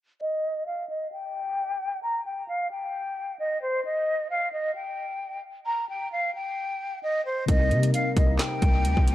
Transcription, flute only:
0.21 0.64 D#5 loud
0.67 0.88 F5 medium
0.89 1.11 D#5 medium
1.12 1.99 G5 medium
2.03 2.24 A#5 loud
2.26 2.47 G5 medium
2.48 2.70 F5 medium
2.71 3.35 G5 medium
3.39 3.61 D#5 medium
3.62 3.83 C5 medium
3.85 4.28 D#5 loud
4.30 4.52 F5 medium
4.53 4.74 D#5 medium
4.75 5.41 G5 medium
5.67 5.88 A#5 loud
5.89 6.11 G5 medium
6.12 6.33 F5 medium
6.35 6.99 G5 medium
7.03 7.24 D#5 medium
7.26 7.47 C5 medium
7.48 7.91 D#5 loud
7.94 8.15 F5 medium
8.17 8.38 D#5 medium
8.39 9.14 G5 loud

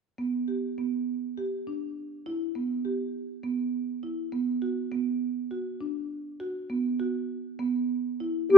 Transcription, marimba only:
0.18 0.45 B3 medium
0.48 0.75 G4 soft
0.78 1.31 B3 medium
1.38 1.64 G4 medium
1.67 2.19 D4 soft
2.26 2.52 E4 medium
2.55 2.82 B3 soft
2.85 3.37 G4 medium
3.43 3.96 B3 medium
4.03 4.29 E4 soft
4.32 4.58 B3 medium
4.62 4.88 F#4 medium
4.92 5.44 B3 medium
5.51 5.77 F#4 medium
5.81 6.33 D4 medium
6.40 6.66 F#4 medium
6.70 6.96 B3 medium
7.00 7.53 F#4 medium
7.59 8.13 B3 medium
8.20 8.47 E4 medium
8.50 8.58 B3 medium

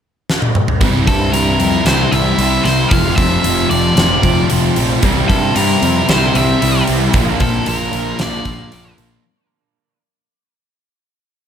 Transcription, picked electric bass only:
0.81 1.00 C2 medium
1.07 1.27 G2 medium
1.34 1.53 G2 medium
1.59 1.79 F2 medium
1.85 2.05 C2 medium
2.12 2.32 C2 medium
2.38 2.58 C2 medium
2.65 2.84 C2 medium
2.91 3.10 F1 medium
3.18 3.37 F1 medium
3.44 3.63 F1 medium
3.71 3.90 F1 medium
3.97 4.16 F1 medium
4.23 4.42 F1 medium
4.51 4.70 F1 medium
4.77 4.96 A#1 medium
5.03 5.22 C2 medium
5.29 5.48 G2 medium
5.56 5.75 G2 medium
5.82 6.01 F2 medium
6.09 6.28 C2 medium
6.35 6.54 C2 medium
6.63 6.81 C2 medium
6.89 7.07 C2 medium
7.14 7.33 A#1 medium
7.40 7.59 A#1 medium
7.67 7.86 A#1 medium
7.94 8.12 A#1 medium
8.20 8.39 A#1 medium
8.46 8.64 A#1 medium
8.73 8.91 A#1 medium
8.98 9.17 A#1 medium

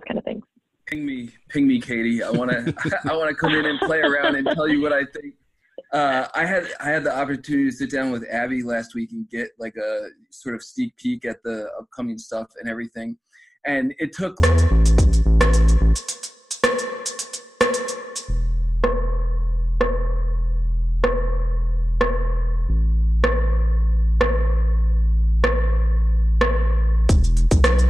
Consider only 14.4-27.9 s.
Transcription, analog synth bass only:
14.40 14.66 E2 loud
14.71 15.21 A1 medium
15.26 15.76 A1 loud
15.81 15.92 A1 medium
18.28 22.66 E1 medium
22.69 27.07 A1 medium
27.09 27.46 E1 medium
27.51 27.87 B1 loud

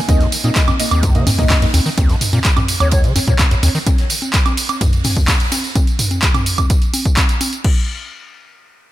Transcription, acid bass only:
0.09 0.22 D#2 medium
0.21 0.27 F#2 medium
0.44 0.51 A#2 medium
0.68 0.72 F#2 medium
0.91 1.16 D#2 medium
1.15 1.25 C#3 loud
1.27 1.31 F#2 medium
1.39 1.45 A#2 medium
1.50 1.54 D#2 medium
1.62 1.66 F#2 medium
1.74 1.80 D#2 loud
1.86 1.90 D#3 medium
1.98 2.11 D#2 medium
2.09 2.16 F#2 medium
2.33 2.40 A#2 medium
2.57 2.61 F#2 medium
2.80 3.05 D#2 medium
3.04 3.14 C#3 loud
3.16 3.20 F#2 medium
3.28 3.34 A#2 medium
3.39 3.43 D#2 medium
3.51 3.55 F#2 medium
3.63 3.70 D#2 loud
3.75 3.79 D#3 medium

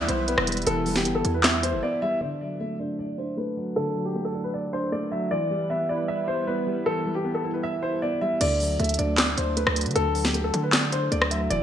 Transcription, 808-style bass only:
0.09 0.36 B1 loud
0.38 0.65 E1 loud
0.67 1.07 E1 loud
1.05 1.24 G1 loud
1.25 1.75 E2 loud
1.73 1.82 F#1 loud
8.41 8.78 D2 loud
8.80 8.98 D2 loud
8.99 9.36 D2 loud
9.38 9.65 D2 loud
9.67 9.87 D2 loud
9.86 9.95 D3 loud
9.96 10.51 D2 loud
10.54 11.09 D3 loud
11.12 11.49 D2 loud
11.50 11.62 E1 loud

